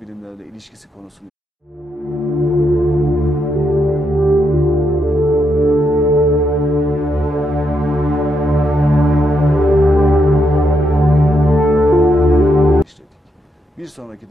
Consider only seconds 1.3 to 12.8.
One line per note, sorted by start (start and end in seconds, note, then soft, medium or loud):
1.59 12.82 D2 medium
1.59 12.82 D3 medium
1.59 3.57 F4 medium
3.55 4.03 G4 medium
4.04 4.55 G4 medium
4.53 5.04 F4 medium
5.03 5.51 A4 loud
5.52 7.44 A4 loud
9.45 10.89 G4 loud
11.44 11.94 A4 loud
11.92 12.42 F4 medium
12.41 12.82 G4 medium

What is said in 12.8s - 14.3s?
işledik. Bir sonraki